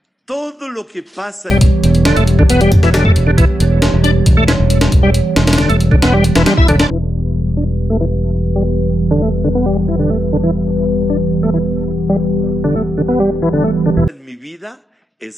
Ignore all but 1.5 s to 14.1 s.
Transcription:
Already playing: E1 E3 G3 B3 G4 C#5
1.51 G3
1.61 kick, closed hi-hat
1.83 E1, closed hi-hat
1.95 closed hi-hat
2.05 D3, snare, closed hi-hat
2.16 E1 A3, closed hi-hat
2.27 closed hi-hat
2.39 D3, kick
2.49 E1 B3, closed hi-hat
2.61 G3, closed hi-hat
2.72 kick, closed hi-hat
2.83 E1 E3, snare
2.94 D3, snare, closed hi-hat
3.05 A3, kick
3.16 E1, closed hi-hat
3.27 D3
3.38 E3, kick, closed hi-hat
3.60 E1, closed hi-hat
3.82 snare, closed hi-hat
3.93 E1
4.04 D4, closed hi-hat
4.26 E1, kick, closed hi-hat
4.37 A3
4.48 E3, snare, closed hi-hat
4.59 E1
4.70 closed hi-hat
4.81 snare, closed hi-hat
4.92 E1, kick, closed hi-hat
5.03 G3
5.14 closed hi-hat
5.36 E1, snare, closed hi-hat
5.47 snare, closed hi-hat
5.53 snare, closed hi-hat
5.58 D3, snare, closed hi-hat
5.69 E1 A3, closed hi-hat
5.80 closed hi-hat
5.91 D3, kick
6.02 E1 B3, snare, closed hi-hat
6.13 G3
6.24 closed hi-hat
6.35 E1 E3, snare, closed hi-hat
6.46 G3, snare, closed hi-hat
6.57 E4, kick
6.68 E1 D3, closed hi-hat
6.79 D4, snare, closed hi-hat
6.90 E1 E3 G3 B3 G4 B4
7.57 D4
7.90 A3
8.00 E3
8.56 G3
9.11 D3
9.22 A3
9.44 D3
9.55 B3
9.66 G3
9.88 E3
9.99 D3
10.10 A3
10.33 D3
10.43 E3
11.10 D4
11.43 A3
11.54 E3
12.09 G3
12.64 D3
12.75 A3
12.98 D3
13.08 B3
13.20 G3
13.42 E3
13.53 D3
13.64 A3
13.86 D3
13.96 E1 E3 A4

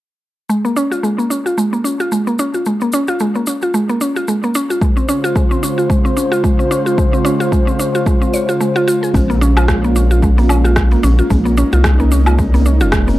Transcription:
0.49 G#3, shaker
0.65 A#3, shaker
0.76 C#4, shaker
0.92 F4, shaker
1.03 G#3, shaker
1.18 A#3, shaker
1.30 C#4, shaker
1.46 F4, shaker
1.58 G#3, shaker
1.73 A#3, shaker
1.84 C#4, shaker
2.00 F4, shaker
2.12 G#3, shaker
2.27 A#3, shaker
2.39 C#4, shaker
2.54 F4, shaker
2.66 G#3, shaker
2.81 A#3, shaker
2.93 C#4, shaker
3.08 F4, shaker
3.20 G#3, shaker
3.35 A#3, shaker
3.47 C#4, shaker
3.62 F4, shaker
3.74 G#3, shaker
3.89 A#3, shaker
4.01 C#4, shaker
4.16 F4, shaker
4.28 G#3, shaker
4.43 A#3, shaker
4.55 C#4, shaker
4.70 F4, shaker
4.81 C#3 G#3 F4 C5, kick, shaker
4.97 C4, shaker
5.09 C#4, shaker
5.24 F4, shaker
5.36 G#3, kick, shaker
5.51 C4, shaker
5.63 C#4, shaker
5.78 F4, shaker
5.90 G#3, kick, shaker
6.05 C4, shaker
6.17 C#4, shaker
6.32 F4, shaker
6.44 G#3, kick, shaker
6.59 C4, shaker
6.71 C#4, shaker
6.86 F4, shaker
6.98 G#3, kick, shaker
7.13 C4, shaker
7.25 C#4, shaker
7.40 F4, shaker
7.52 G#3, kick, shaker
7.67 C4, shaker
7.79 C#4, shaker
7.95 F4, shaker
8.06 G#3, kick, shaker
8.22 C4, shaker
8.34 C#5, shaker
8.49 F4, shaker
8.61 G#3, shaker
8.76 F4, shaker
8.88 F4, shaker
9.03 G#4, shaker
9.14 A#1 G#3 A#3 C#4 F4, kick, djembe bass, shaker
9.30 A#3, djembe slap, shaker
9.41 C#4, djembe slap, shaker
9.57 F4, low woodblock, shaker
9.68 G#3, kick, cross-stick, shaker
9.84 A#3, shaker
9.96 C#4, djembe tone, shaker
10.11 F4, shaker
10.22 G#3, kick, shaker
10.38 A#3, djembe tone, shaker
10.49 C#4, low woodblock, shaker
10.64 F4, cross-stick, shaker
10.76 G#3, kick, cross-stick, shaker
10.91 A#3, djembe slap, shaker
11.03 A#1 C#4, djembe bass, shaker
11.19 F4, shaker
11.30 A#1 G#3 D#4, kick, djembe bass, shaker
11.45 A#3, djembe slap, shaker
11.57 C#4, shaker
11.73 C2 F4, shaker
11.84 G#3, kick, cross-stick, shaker
12.00 A#3, shaker
12.12 C#4, djembe tone, shaker
12.26 F4, low woodblock, shaker
12.39 G#3, kick, djembe tone, shaker
12.54 A#3, djembe tone, djembe bass, shaker
12.66 C#4, shaker
12.81 F1 F4, shaker
12.92 G#3, kick, cross-stick, shaker
13.08 A#3, djembe bass, shaker

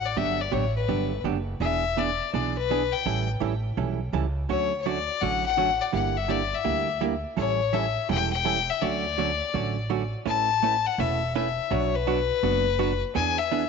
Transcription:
Already playing: A1
0.05 D5
0.16 G1 D3 F#3 B3 D4 G4 E5
0.41 D5
0.52 A1 D3 F#3 B3 D4 G4 C#5
0.76 B4
0.88 G1 D3 F#3 B3 D4 G4
1.24 F#1 D3 F#3 B3 D4 G4
1.60 E1 E3 B3 D4 G#4 E5
1.97 E3 B3 D4 G#4 D5
2.33 B1 E3 B3 D4 G#4 D5
2.58 B4
2.70 E3 B3 D4 G#4
2.92 G5
3.06 A1 E3 G3 C#4 E4 A4
3.40 A1 E3 G3 C#4 E4 A4
3.77 B1 E3 G3 C#4 E4 A4
4.13 C#2 E3 G3 C#4 E4 A4
4.49 D2 D3 F#3 A3 C#4 F#4 C#5
4.81 C#5
4.86 D3 F#3 A3 C#4 F#4 D5
5.21 A1 D3 F#3 A3 C#4 F#4 F#5
5.46 F#5
5.57 D3 F#3 A3 C#4 F#4
5.81 D5
5.93 G1 D3 G3 A#3 E4 G4 F#5
6.17 E5
6.28 D3 G3 A#3 E4 G4 D5
6.54 E5
6.64 D2 D3 G3 A#3 E4 G4
7.01 D3 G3 A#3 E4 G4
7.37 A1 E3 G3 C#4 E4 A4 C#5
7.73 E3 G3 C#4 E4 A4 E5
8.09 E1 E3 G3 C#4 E4 A4 G5
8.32 G5
8.45 E3 G3 C#4 E4 A4
8.70 E5
8.82 D2 D3 F#3 A3 C#4 F#4 D5
9.18 D3 F#3 A3 C#4 F#4
9.54 A1 D3 F#3 A3 C#4 F#4
9.90 D3 F#3 A3 C#4 F#4
10.26 A1 A3 C#4 E4 B4 A5
10.63 A3 C#4 E4 B4
10.86 F#5
10.98 E1 A3 C#4 E4 B4 E5
11.35 A3 C#4 E4 B4 E5
11.71 B1 B2 F#3 B3 D4 F#4 C#5
11.95 B4
12.07 B2 F#3 B3 D4 F#4
12.43 F#1 B2 F#3 B3 D4 F#4
12.79 B2 F#3 B3 D4 F#4
13.15 E2 E3 B3 D4 G#4 G#5
13.39 E5
13.51 E3 B3 D4 G#4

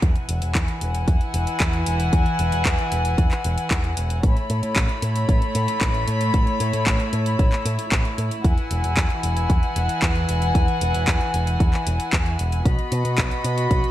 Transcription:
0.02 E2 E3 E4 F#5 G#5, kick, closed hi-hat
0.16 closed hi-hat
0.29 E1, closed hi-hat
0.42 E1, closed hi-hat
0.55 E2, kick, clap, closed hi-hat
0.68 closed hi-hat
0.81 E1, closed hi-hat
0.95 closed hi-hat
1.08 E2, kick, closed hi-hat
1.21 closed hi-hat
1.34 E1, closed hi-hat
1.47 closed hi-hat
1.60 E2, kick, clap, closed hi-hat
1.73 closed hi-hat
1.86 E1, closed hi-hat
2.00 closed hi-hat
2.13 E2, kick, closed hi-hat
2.26 closed hi-hat
2.39 E1, closed hi-hat
2.52 E1, closed hi-hat
2.65 E2, kick, clap, closed hi-hat
2.79 closed hi-hat
2.92 E1, closed hi-hat
3.05 closed hi-hat
3.18 E2, kick, closed hi-hat
3.31 clap, closed hi-hat
3.44 E1, closed hi-hat
3.58 closed hi-hat
3.71 E2, kick, clap, closed hi-hat
3.84 closed hi-hat
3.97 E1, closed hi-hat
4.10 closed hi-hat
4.23 A1 A3 E4 C#5 B5, kick, closed hi-hat
4.37 closed hi-hat
4.50 A2, closed hi-hat
4.63 A2, closed hi-hat
4.76 A1, kick, clap, closed hi-hat
4.89 closed hi-hat
5.02 A2, closed hi-hat
5.16 closed hi-hat
5.29 A1, kick, closed hi-hat
5.42 closed hi-hat
5.55 A2, closed hi-hat
5.68 closed hi-hat
5.81 A1, kick, clap, closed hi-hat
5.94 closed hi-hat
6.08 A2, closed hi-hat
6.21 closed hi-hat
6.34 A1, kick, closed hi-hat
6.47 closed hi-hat
6.60 A2, closed hi-hat
6.73 A2, closed hi-hat
6.87 A1, kick, clap, closed hi-hat
7.00 closed hi-hat
7.13 A2, closed hi-hat
7.26 closed hi-hat
7.39 A1, kick, closed hi-hat
7.52 clap, closed hi-hat
7.65 A2, closed hi-hat
7.79 closed hi-hat
7.92 A1, kick, clap, closed hi-hat
8.05 closed hi-hat
8.18 A2, closed hi-hat
8.31 closed hi-hat
8.44 E2 E3 F#5 G#5, kick, closed hi-hat
8.58 closed hi-hat
8.71 E1, closed hi-hat
8.84 E1, closed hi-hat
8.97 E2, kick, clap, closed hi-hat
9.10 closed hi-hat
9.23 E1, closed hi-hat
9.37 closed hi-hat
9.50 E2, kick, closed hi-hat
9.63 closed hi-hat
9.76 E1, closed hi-hat
9.89 closed hi-hat
10.02 E2, kick, clap, closed hi-hat
10.16 closed hi-hat
10.29 E1, closed hi-hat
10.42 closed hi-hat
10.55 E2, kick, closed hi-hat
10.68 closed hi-hat
10.81 E1, closed hi-hat
10.94 E1, closed hi-hat
11.08 E2, kick, clap, closed hi-hat
11.21 closed hi-hat
11.34 E1, closed hi-hat
11.47 closed hi-hat
11.60 E2, kick, closed hi-hat
11.74 clap, closed hi-hat
11.87 E1, closed hi-hat
12.00 closed hi-hat
12.13 E2, kick, clap, closed hi-hat
12.26 closed hi-hat
12.39 E1, closed hi-hat
12.52 closed hi-hat
12.65 B1 B3 F#4 D#5 B5, kick, closed hi-hat
12.79 closed hi-hat
12.92 B2, closed hi-hat
13.05 B2, closed hi-hat
13.18 B1, kick, clap, closed hi-hat
13.31 closed hi-hat
13.44 B2, closed hi-hat
13.58 closed hi-hat
13.71 B1, kick, closed hi-hat
13.84 closed hi-hat

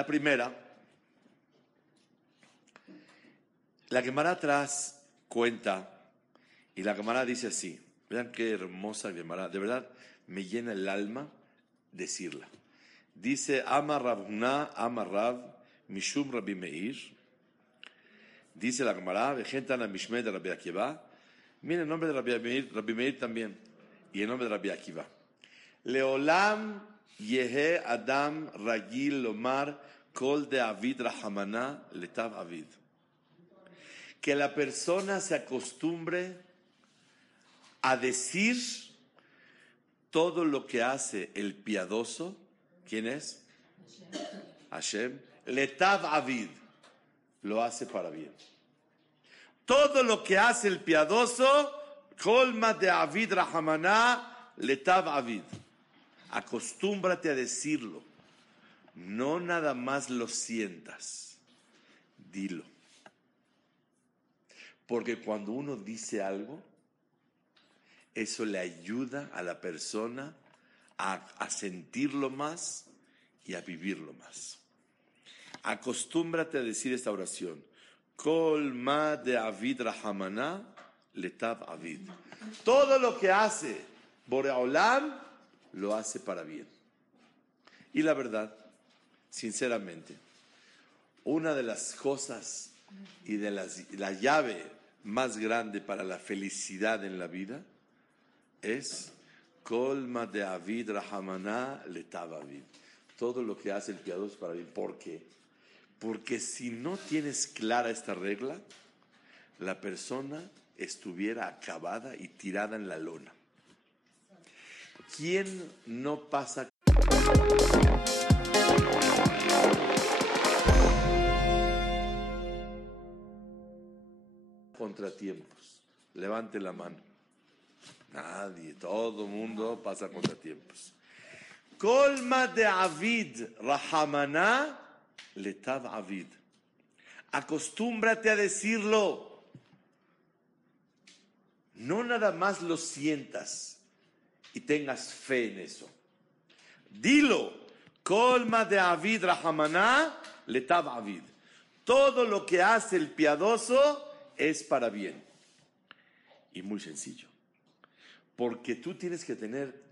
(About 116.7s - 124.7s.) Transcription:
116.87 F1 G#3 F4 C5, kick, closed hi-hat, riser
117.02 C5, closed hi-hat
117.11 F1 G#3 C4 F4 G#4 C5, open hi-hat
117.26 closed hi-hat
117.35 kick, closed hi-hat
117.50 F1, closed hi-hat
117.59 F5, open hi-hat
117.73 F1 G#3 C4 F4 A#4, closed hi-hat
117.83 kick, closed hi-hat
118.07 open hi-hat
118.21 closed hi-hat
118.30 kick, closed hi-hat
118.45 closed hi-hat
118.54 G#3 C4 F4 G#4 D#5, open hi-hat
118.69 F1, closed hi-hat
118.78 kick, closed hi-hat
118.93 closed hi-hat
119.02 G#3 C4 F4 C5, open hi-hat
119.16 F1, closed hi-hat
119.25 kick, closed hi-hat
119.40 closed hi-hat
119.49 open hi-hat
119.64 F1 G#3 C4 F4 A#4, closed hi-hat
119.73 kick, closed hi-hat
119.88 F1
119.97 kick, open hi-hat
120.12 closed hi-hat
120.21 F1, kick, closed hi-hat
120.35 kick, closed hi-hat
120.45 G#1 G#3 C4 F4 D#5, kick, open hi-hat
120.59 kick, closed hi-hat
120.68 F1 G#3 C4 F4 C5, kick, crash, impact
120.77 C5
120.85 F5

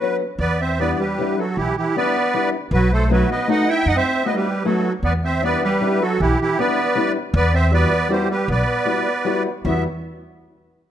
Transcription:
Already playing: F#4 B4
0.00 F#3 B3 D4 F#4
0.39 E2 B3 B4 D5
0.60 C4 C5 E5
0.79 G3 B3 D4 E4 B4 D5
0.99 G3 G4 B4
1.19 G3 B3 D4 E4
1.38 F#3 F#4 A4
1.57 B1 E3 E4 G4
1.77 E3 E4 G4
1.96 G3 B3 D4 E4 B4 D5
2.34 G3 B3 D4 E4
2.71 B1 F#3 F#4 B4
2.92 A3 A4 C5
3.10 F#3 A3 B3 D#4 F#4 B4
3.30 B3 B4 D#5
3.47 A3 B3 D#4 F#4 D#5 F#5
3.67 E4 E5 G5
3.86 F#2 D#4 D#5 F#5
3.95 C4 C5 E5
4.24 A3 B3 D#4 F#4 B4 D#5
4.34 G3 G4 B4
4.64 F#3 A3 B3 D#4 F#4 A4
5.03 E2 B3 B4 D5
5.24 C4 C5 E5
5.42 G3 B3 D4 E4 B4 D5
5.63 G3 G4 B4
5.81 G3 B3 D4 E4
6.01 F#3 F#4 A4
6.19 B1 E3 E4 G4
6.40 E3 E4 G4
6.58 G3 B3 D4 E4 B4 D5
6.95 G3 B3 D4 E4
7.34 E2 B3 B4 D5
7.53 C4 C5 E5
7.71 G3 B3 E4 F#4 B4 D5
8.09 G3 B3 E4 F#4 G4 C5
8.30 G3 G4 B4
8.48 B1 B3 B4 D5
8.85 G3 B3 E4 F#4
9.25 G3 B3 E4 F#4
9.65 E2 G3 B3 E4 F#4 E5

